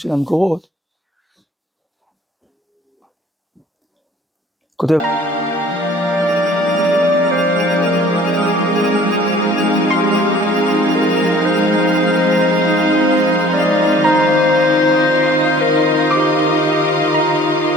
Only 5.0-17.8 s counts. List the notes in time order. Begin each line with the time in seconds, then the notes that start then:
Already playing: D#3 A#3 D4 G4 F5 G5
5.04 A#5
5.76 F3 G#3 D5 F6
6.21 D#4
6.37 C4
7.12 F5
7.31 C5
7.82 A#4
8.11 G#3
8.35 G#4
9.90 G4 C6
10.45 G#4
10.95 A#4
11.45 C5
13.52 D5
14.04 D#3 C5 A#5
14.64 F4
14.85 D#5
15.61 A#4
16.11 G4 D6
17.14 A#5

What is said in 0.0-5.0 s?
של המקורות, כותב